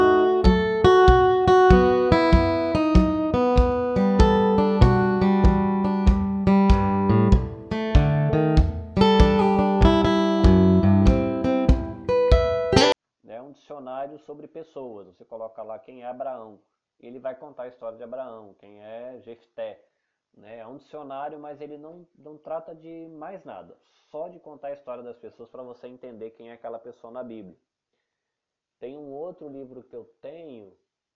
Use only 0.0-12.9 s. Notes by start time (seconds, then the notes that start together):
Already playing: F#2 A3 D#4 F#4
0.44 F#3 A4, kick
0.84 F#4
1.08 B2, kick
1.48 F#4
1.71 F#3 B3, kick
2.12 E4
2.32 F#2 B3, kick
2.75 D#4
2.95 F#3, kick
3.34 B3
3.56 E2, kick
3.96 G3
4.19 E3 A4, kick
4.58 D4
4.81 B2 F#4, kick
5.22 G3
5.44 E3, kick
5.84 D4
6.07 E2, kick
6.47 G3
6.70 G2, kick
7.09 A2
7.32 B2, kick
7.71 A3
7.95 D3, kick
8.33 D#3
8.57 E2, kick
8.97 G3
9.01 A4
9.19 E3 D4, kick
9.41 G4
9.59 D4
9.81 B2 E4, kick
10.05 E4
10.44 F#2, kick
10.83 G2
11.05 A2 C4, kick
11.44 C4
11.69 C4, kick
12.09 B4
12.32 E2 E5, kick
12.73 D4 G4 B4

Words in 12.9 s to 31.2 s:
É um dicionário sobre pessoas. Você coloca lá quem é Abraão. Ele vai contar a história de Abraão, quem é Jefté. Né? É um dicionário, mas ele não, não trata de mais nada. Só de contar a história das pessoas para você entender quem é aquela pessoa na Bíblia. Tem um outro livro que eu tenho,